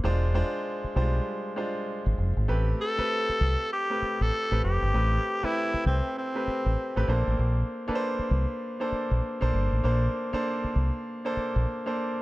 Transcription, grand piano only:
X:1
M:4/4
L:1/16
Q:"Swing 16ths" 1/4=98
K:Aphr
V:1 name="Grand piano"
[^G,DFc]2 [G,DFc]4 [=G,^G,DFc]4 [G,DFc]6 | [A,CG=B]3 [A,CGB]6 [A,CGB]4 [A,CGB]3 | [A,CG=B]3 [A,CGB]6 [A,CGB]4 [A,CGB] [_B,DAc]2- | [B,DAc]3 [B,DA=Bc]6 [_B,DAc]4 [B,DAc]3 |
[B,DAc]3 [B,DAc]6 [B,DAc]4 [B,DAc]3 |]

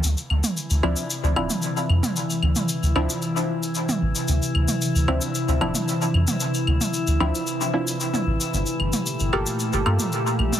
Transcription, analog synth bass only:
X:1
M:4/4
L:1/16
Q:1/4=113
K:Dm
V:1 name="Analog synth bass" clef=bass
D,, z D,, z2 D,, D,, z2 D,, D,,, z3 F,, z | z2 D,, z2 D,, D,, z6 z A,,, z | D,, z D,, z2 D,, D,, z2 D,, D,,, z3 F,, z | z2 D,, z2 D,, D,, z6 z A,,, z |
G,,, z G,,, z2 G,,, G,,, z2 G,,, G,, z3 B,,, z |]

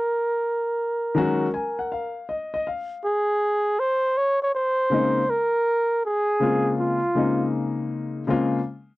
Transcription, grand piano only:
X:1
M:4/4
L:1/16
Q:"Swing 16ths" 1/4=80
K:Bbm
V:1 name="Grand piano"
z6 [E,G,A,DGb]2 a g f2 e e f2 | z8 z2 [D,A,B,CE]2 z4 | z2 [D,A,B,CF]2 z2 [D,A,B,CE]6 [D,A,B,CF]2 z2 |]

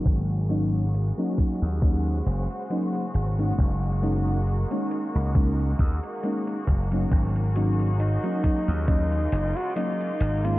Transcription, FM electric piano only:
X:1
M:4/4
L:1/16
Q:"Swing 16ths" 1/4=68
K:Abmix
V:1 name="FM electric piano"
[G,B,DE]2 [G,B,DE]2 z [G,B,DE]3 [G,B,DE]2 z2 [G,B,DE]2 z [A,B,DE]- | [A,B,DE]2 [A,B,DE]2 z [A,B,DE]3 [A,B,DE]2 z2 [A,B,DE]2 z [G,B,DE]- | [G,B,DE]2 [G,B,DE]2 z [G,B,DE]3 [G,B,DE]2 z2 [G,B,DE]2 z [A,B,DE] |]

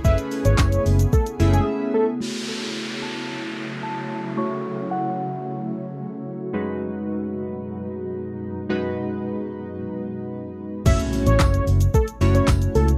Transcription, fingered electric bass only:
X:1
M:4/4
L:1/16
Q:1/4=111
K:F#dor
V:1 name="Fingered electric bass" clef=bass
F,,, z2 G,,, F,,,2 F,,,2 z2 F,,,2 z4 | z16 | z16 | z16 |
z16 | F,,, z2 A,,, F,,,2 F,,,2 z2 F,,,2 F,,,2 C,,2 |]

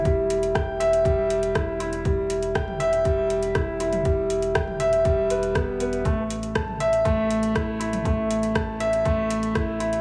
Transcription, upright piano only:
X:1
M:4/4
L:1/8
Q:1/4=120
K:Em
V:1 name="Upright piano"
G, z g e G, z E E | G, z g e G, z E E | G, z g e G, B B, B, | A, z a e A, z E E |
A, z a e A, z E E |]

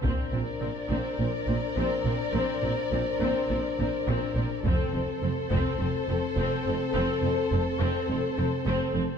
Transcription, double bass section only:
X:1
M:4/4
L:1/8
Q:1/4=104
K:Bb
V:1 name="Double bass section" clef=bass
B,,, B,,, B,,, B,,, B,,, B,,, B,,, B,,, | B,,, B,,, B,,, B,,, B,,, B,,, B,,, B,,, | F,,, F,,, F,,, F,,, F,,, F,,, F,,, F,,, | F,,, F,,, F,,, F,,, F,,, F,,, F,,, F,,, |]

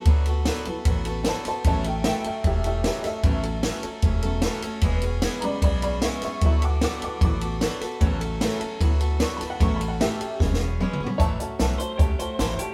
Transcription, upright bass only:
X:1
M:4/4
L:1/8
Q:1/4=151
K:A
V:1 name="Upright bass" clef=bass
D,,3 z A,,,3 z | A,,,3 z E,,,3 z | A,,,3 z E,,,3 z | E,,,3 z B,,,3 z |
D,,3 z A,,,3 z | A,,,3 z D,,3 z | A,,,3 z E,,,3 z | A,,, z B,,, z C,, z A,,, z |]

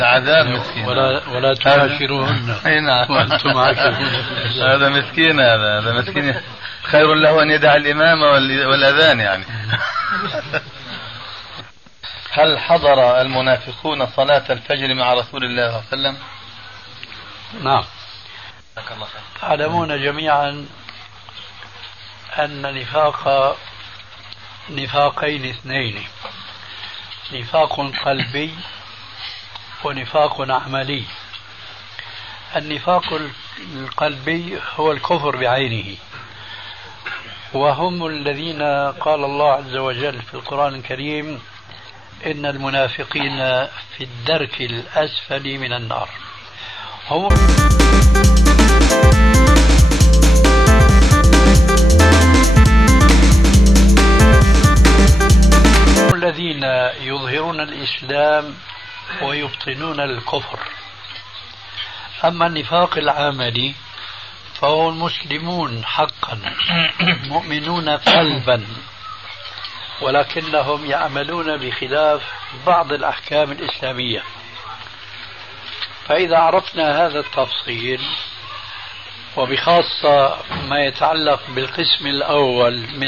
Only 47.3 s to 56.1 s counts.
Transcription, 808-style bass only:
X:1
M:4/4
L:1/16
Q:"Swing 16ths" 1/4=136
K:Am
V:1 name="808-style bass" clef=bass
A,,, z A,,, A,,,4- A,,, A,,,6 z2 | A,,, z A,,, A,,,4- A,,, A,,,6 z2 | A,,, z A,,, A,,,6 E,,4 G,,,3 | A,,, z A,,, A,,,4- A,,, A,,,6 z2 |
A,,, z A,,, A,,,4- A,,, A,,,6 z2 |]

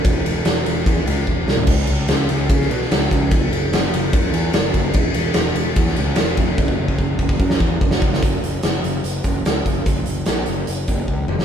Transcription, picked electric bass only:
X:1
M:4/4
L:1/8
Q:1/4=147
K:Elyd
V:1 name="Picked electric bass" clef=bass
E,,, E,,, E,,, E,,, E,, C,, E,,, ^B,,, | C,, C,, C,, C,, C, B,, C,, C,, | F,,, F,,, F,,, F,,, F,, E,, F,,, F,,, | E,,, E,,, E,,, E,,, E,, C,, E,,, ^E,,, |
F,,, F,,, F,,, F,,, F,, E,, F,,, F,,, | F,,, F,,, F,,, F,,, F,,, F,,, C,, F,,, | F,,, F,,, A,,, F,,, F,,, F,,, C,, F,,, |]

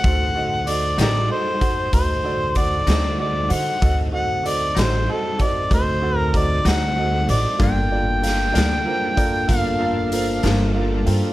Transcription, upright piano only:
X:1
M:12/8
L:1/8
Q:3/8=64
K:Dphr
V:1 name="Upright piano"
[^FAc^f] [FAce] [FAce] [FAce] [FAce] [FAcf] [FAce] [FAcd] [FAcf] [FAce] [FAce] [FAce] | [^FAce] [FAce] [FAce] [FAce] [FAce] [FAce] [FAce] [FAc^f] [FAce] [FAce] [FAce] [FAce] | [FABd] [FABd] [FABf] [FABd] [FABc] [FABd] [FABf] [FABf] [FABc] [FABc] [FABf] [FABcg] |]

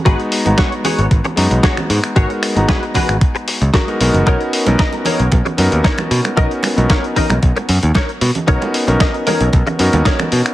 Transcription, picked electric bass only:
X:1
M:4/4
L:1/16
Q:1/4=114
K:B
V:1 name="Picked electric bass" clef=bass
G,,, z2 G,,, z3 G,,, G,,, z F,, B,,, z2 G,, z | G,,, z2 G,,, z3 G,,, z3 C,, z2 B,,, F,,, | B,,, z2 B,,, z3 B,,, B,,, z F,, D,, z2 B,, z | B,,, z2 B,,, z3 B,,, B,,, z F,, D,, z2 B,, z |
B,,, z2 B,,, z3 B,,, B,,, z F,, D,, z2 B,, z |]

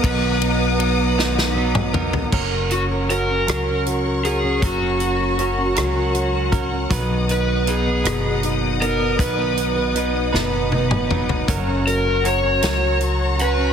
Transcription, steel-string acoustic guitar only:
X:1
M:6/8
L:1/16
Q:3/8=52
K:B
V:1 name="Steel-string acoustic guitar"
B,,2 D4 D2 B,2 D2 | [F,A] C F A F C [F,A] C F A F C | [F,A] C F A F C [F,A] C F A F C | [B,,B] B, D B D B, [B,,B] B, D2 D B, |
[B,,B] B, D B D B, [B,,B] B, D B D B, | [F,A] C F A F C [F,A] C F2 F C |]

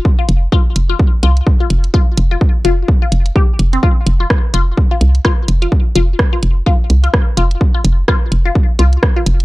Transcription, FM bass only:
X:1
M:4/4
L:1/8
Q:"Swing 16ths" 1/4=127
K:Cm
V:1 name="FM bass" clef=bass
z F,,, z F,,, z C,, z F,,, | z F,,, z F,,, z F,,, z F,,, | z F,,, z F,,, z C,, z F,,, | z F,,, z F,,, z C,, z F,,, |
z F,,, z F,,, z C,, z F,,, |]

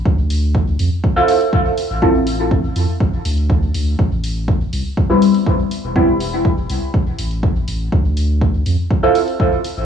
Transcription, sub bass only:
X:1
M:4/4
L:1/16
Q:1/4=122
K:Ddor
V:1 name="Sub bass" clef=bass
D,,6 F,, z8 A,,,- | A,,,6 F,, z A,,, z D,,4 D,,2 | A,,,6 C,, z8 E,,,- | E,,,6 C,, z E,,, z A,,,4 A,,,2 |
D,,6 F,, z8 A,,, |]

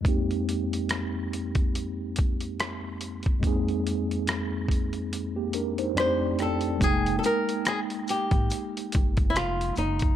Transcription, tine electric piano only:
X:1
M:4/4
L:1/16
Q:"Swing 16ths" 1/4=71
K:Fdor
V:1 name="Tine electric piano"
z16 | z8 z [B,G] [DB] [Ec] d2 g2 | z16 |]
V:2 name="Tine electric piano"
[F,,A,B,CEG]16 | [F,,A,B,CEA]8- [F,,A,B,CEA]2 z2 [F,,G,=A,CDEG]4 | [G,A,B,Eg]16 |]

